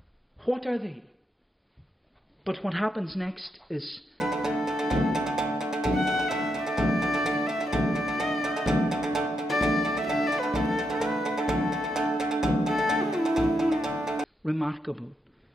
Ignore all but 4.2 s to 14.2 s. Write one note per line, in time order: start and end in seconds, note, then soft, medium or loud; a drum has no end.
4.20 4.30 D3 medium
4.20 4.30 A3 medium
4.20 4.37 B4 medium
4.32 4.41 D3 medium
4.32 4.42 A3 medium
4.32 frame drum soft
4.37 4.47 B4 medium
4.44 4.63 D3 medium
4.44 4.63 A3 medium
4.44 5.60 A4 medium
4.44 frame drum medium
4.67 4.77 D3 medium
4.67 4.77 A3 medium
4.67 frame drum soft
4.79 4.88 D3 medium
4.79 4.89 A3 medium
4.90 5.09 D3 medium
4.90 5.10 A3 medium
4.90 frame drum medium
5.15 5.24 D3 medium
5.15 5.24 A3 medium
5.26 5.36 D3 medium
5.26 5.36 A3 medium
5.26 frame drum soft
5.38 5.57 D3 loud
5.38 5.57 A3 loud
5.38 frame drum medium
5.61 5.70 D3 medium
5.61 5.71 A3 medium
5.73 5.82 D3 medium
5.73 5.82 A3 medium
5.84 6.03 D3 medium
5.84 6.03 A3 medium
5.84 frame drum medium
5.95 6.29 F#5 medium
6.07 6.17 D3 medium
6.07 6.17 A3 medium
6.19 6.29 D3 medium
6.19 6.29 A3 medium
6.19 frame drum soft
6.28 6.50 D3 medium
6.28 6.51 A3 medium
6.28 6.59 E5 medium
6.28 frame drum soft
6.54 6.64 D3 medium
6.54 6.65 A3 medium
6.54 frame drum soft
6.59 7.48 D5 medium
6.59 6.63 E5 medium
6.66 6.76 D3 medium
6.66 6.76 A3 medium
6.77 6.97 D3 medium
6.77 6.97 A3 medium
6.77 frame drum medium
7.02 7.12 D3 medium
7.02 7.12 A3 medium
7.02 frame drum medium
7.14 7.23 D3 medium
7.14 7.24 A3 medium
7.14 frame drum soft
7.25 7.45 D3 loud
7.25 7.45 A3 loud
7.25 frame drum medium
7.47 7.59 D3 medium
7.47 7.59 A3 medium
7.47 7.70 E5 medium
7.60 7.70 D3 medium
7.60 7.70 A3 medium
7.71 7.92 D3 medium
7.71 7.92 A3 medium
7.71 8.22 D5 medium
7.71 frame drum medium
7.95 8.05 D3 medium
7.95 8.06 A3 medium
8.08 8.18 D3 medium
8.08 8.18 A3 medium
8.08 frame drum soft
8.20 8.39 D3 medium
8.20 8.39 A3 medium
8.20 8.36 D#5 medium
8.20 frame drum medium
8.36 8.51 D5 medium
8.43 8.53 D3 medium
8.43 8.54 A3 medium
8.43 frame drum soft
8.51 8.65 D#5 medium
8.56 8.65 D3 medium
8.56 8.65 A3 medium
8.65 8.86 D3 medium
8.65 8.86 A3 loud
8.65 9.15 D5 medium
8.65 frame drum medium
8.91 9.00 D3 medium
8.91 9.01 A3 medium
9.01 9.12 D3 medium
9.01 9.13 A3 medium
9.01 frame drum soft
9.13 9.33 D3 loud
9.13 9.34 A3 loud
9.13 frame drum medium
9.38 9.47 D3 medium
9.38 9.48 A3 medium
9.50 9.59 D3 medium
9.50 9.59 A3 medium
9.50 9.99 D5 medium
9.61 9.81 D3 medium
9.61 9.81 A3 medium
9.61 frame drum medium
9.85 9.94 D3 medium
9.85 9.94 A3 medium
9.96 10.06 D3 medium
9.96 10.06 A3 medium
9.96 10.07 E5 loud
9.96 frame drum soft
10.07 10.28 D3 medium
10.07 10.28 A3 medium
10.07 10.29 E5 medium
10.07 frame drum medium
10.27 10.40 D5 medium
10.27 frame drum soft
10.32 10.41 D3 medium
10.32 10.41 A3 medium
10.38 10.58 B4 medium
10.43 10.53 D3 medium
10.43 10.53 A3 medium
10.54 10.74 D3 medium
10.54 10.74 A3 medium
10.54 10.68 A4 medium
10.54 frame drum medium
10.68 10.90 A4 medium
10.79 10.88 D3 medium
10.79 10.88 A3 medium
10.89 11.00 D3 medium
10.89 11.00 A3 medium
10.89 frame drum soft
10.94 11.31 B4 medium
11.00 11.21 D3 medium
11.00 11.21 A3 loud
11.00 frame drum medium
11.25 11.35 D3 medium
11.25 11.35 A3 medium
11.31 11.41 B4 medium
11.37 11.47 D3 medium
11.37 11.47 A3 medium
11.37 12.42 A4 medium
11.48 11.68 D3 medium
11.48 11.68 A3 loud
11.48 frame drum medium
11.72 11.82 D3 medium
11.72 11.82 A3 medium
11.84 11.94 D3 medium
11.84 11.94 A3 medium
11.84 frame drum soft
11.95 12.15 D3 loud
11.95 12.15 A3 loud
11.95 frame drum medium
12.20 12.29 D3 medium
12.20 12.30 A3 medium
12.20 frame drum soft
12.31 12.41 D3 medium
12.31 12.41 A3 medium
12.43 12.62 D3 medium
12.43 12.62 A3 loud
12.43 frame drum medium
12.66 12.76 D3 medium
12.66 12.76 A3 medium
12.66 13.04 A4 medium
12.78 12.88 D3 medium
12.78 12.88 A3 medium
12.78 frame drum soft
12.89 13.09 D3 medium
12.89 13.09 A3 loud
12.89 frame drum medium
13.03 13.64 E4 medium
13.13 13.23 D3 medium
13.13 13.23 A3 medium
13.25 13.35 D3 medium
13.25 13.35 A3 medium
13.36 13.56 D3 medium
13.36 13.56 A3 medium
13.36 frame drum medium
13.59 13.70 D3 medium
13.59 13.70 A3 medium
13.59 14.24 D4 medium
13.72 13.82 D3 medium
13.72 13.82 A3 medium
13.72 frame drum soft
13.84 14.03 D3 medium
13.84 14.03 A3 medium
13.84 frame drum medium
14.07 14.17 D3 medium
14.07 14.17 A3 medium
14.07 frame drum soft
14.19 14.24 D3 medium
14.19 14.24 A3 medium